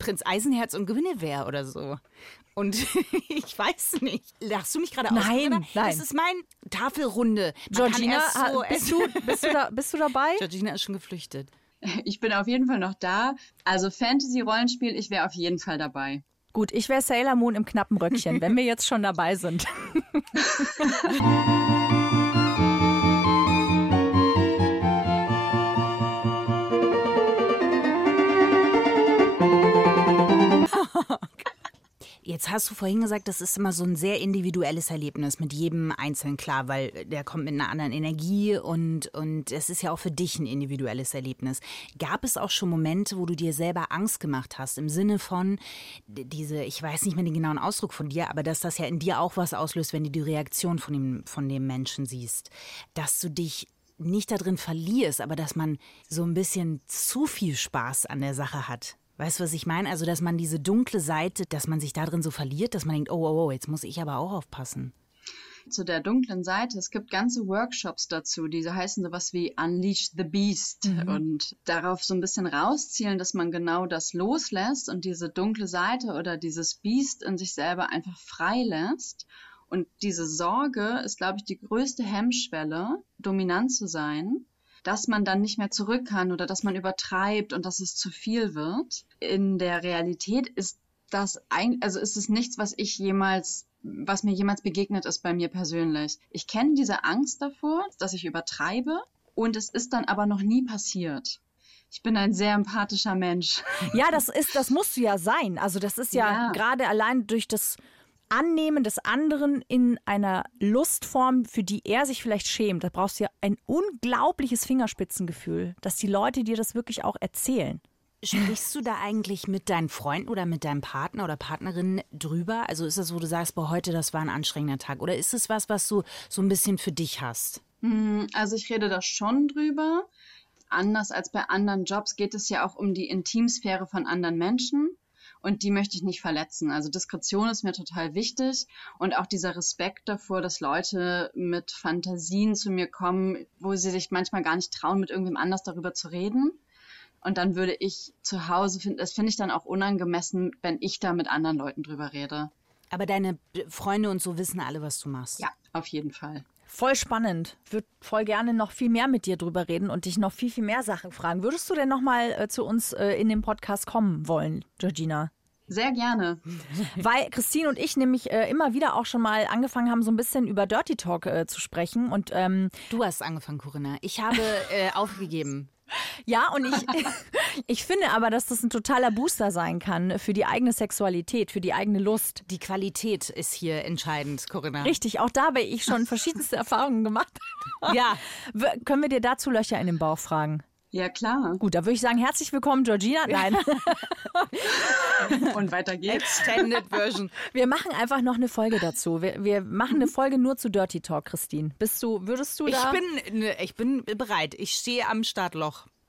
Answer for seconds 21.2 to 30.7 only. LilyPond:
<<
  \new Staff \with { instrumentName = "Violin" } { \time 3/4 \key bes \major \tempo 4 = 134 bes''4. d'''4 f'''16 ees'''16 | d'''4. c'''8 ees'''8 r8 | ges''8 c'''8 bes''8 aes''8 g''8 f''16 a''16 | a''4 bes''4. r8 |
f''2 a''4 | bes''2. | c'''2 bes''4 | }
  \new Staff \with { instrumentName = "Violin" } { \time 3/4 \key bes \major f'8 f'8 f'8 f'8 f'8 f'8 | a'8 a'8 a'8 a'8 a'8 a'8 | bes'8 bes'8 bes'8 bes'8 a'8 a'8 | d''8 d''8 d''8 d''8 d''8 d''8 |
d''16 d''16 d''16 d''16 d''16 d''16 d''16 d''16 ees''16 ees''16 ees''16 r16 | f''16 f''16 f''16 f''16 f''16 f''16 f''16 f''16 f''16 f''16 f''16 r16 | a''16 a''16 a''16 a''16 a''16 a''16 a''16 a''16 g''16 g''16 g''16 r16 | }
  \new Staff \with { instrumentName = "Viola" } { \time 3/4 \key bes \major d'8 d'8 d'8 d'8 d'8 d'8 | ees'8 ees'8 ees'8 ees'8 ees'8 ees'8 | des'8 des'8 fes'8 fes'8 f'8 f'8 | f'8 f'8 f'8 f'8 f'8 f'8 |
bes16 bes16 bes16 bes16 bes16 bes16 bes16 bes16 c'16 c'16 c'16 r16 | d'16 d'16 d'16 d'16 d'16 d'16 d'16 d'16 d'16 d'16 d'16 r16 | f16 f16 f16 f16 f16 f16 f16 f16 g16 g16 g16 r16 | }
  \new Staff \with { instrumentName = "Cello" } { \clef bass \time 3/4 \key bes \major bes,8 bes,8 bes,8 bes,8 bes,8 bes,8 | f,8 f,8 f,8 f,8 f,8 f,8 | ges,8 ges,8 ges,8 ges,8 f,8 f,8 | bes,8 bes,8 bes,8 bes,8 bes,8 bes,8 |
f'8 bes'8 a'8 g'8 f'8 ees'16 f'16 | g'4. bes'8 a'8 g'8 | f'8 a'8 g'8 f'8 e'8 d'16 e'16 | }
>>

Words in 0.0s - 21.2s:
Prinz Eisenherz und Guinevere oder so. Und ich weiß nicht. Lachst du mich gerade aus? Nein, nein. Das ist mein Tafelrunde. Man Georgina, so bist, du, bist, du da, bist du dabei? Georgina ist schon geflüchtet. Ich bin auf jeden Fall noch da. Also Fantasy-Rollenspiel, ich wäre auf jeden Fall dabei. Gut, ich wäre Sailor Moon im knappen Röckchen, wenn wir jetzt schon dabei sind.